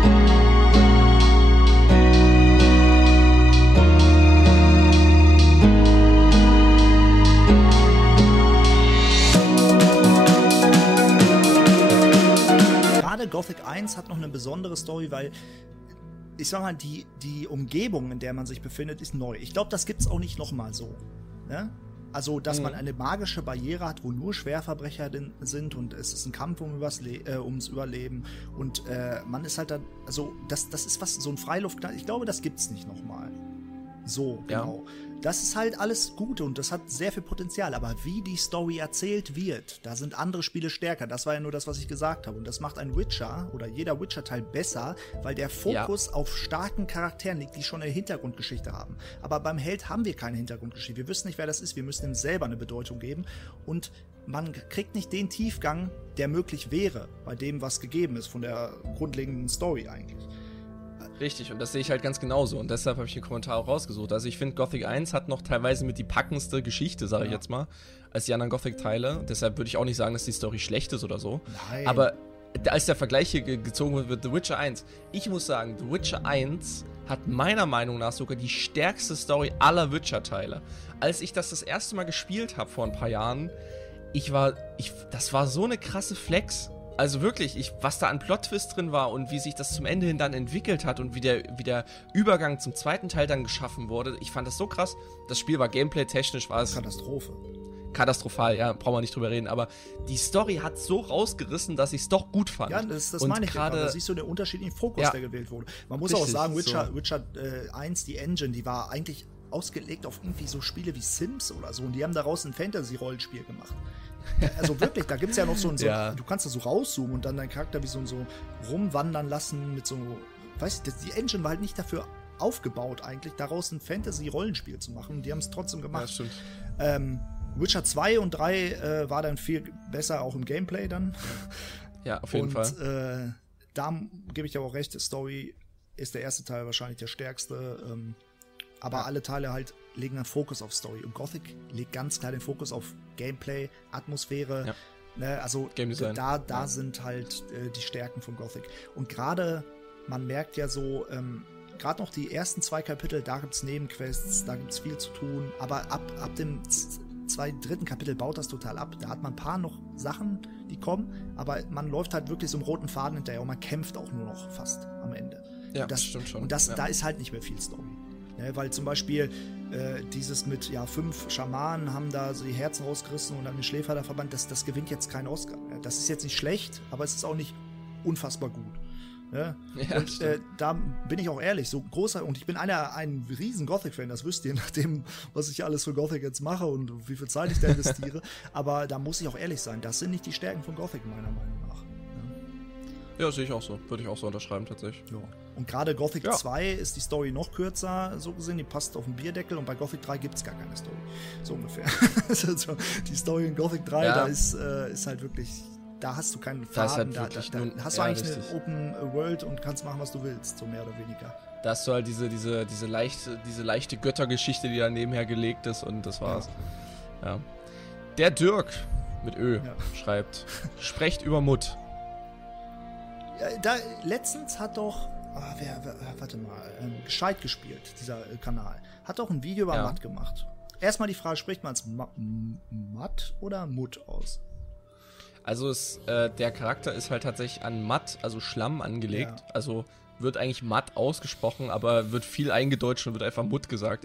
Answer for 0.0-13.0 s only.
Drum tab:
HH |--o---o---o---o-|--o---o---o---o-|--o---o---o---o-|--o---o---o---o-|
SD |----------------|----------------|----------------|----------------|

HH |--o---o---o---o-|x-oxxxoxx-oxx-ox|x-oxxxoxx-oxx-ox|
SD |----------------|o---o---o---o---|o---o---o---o---|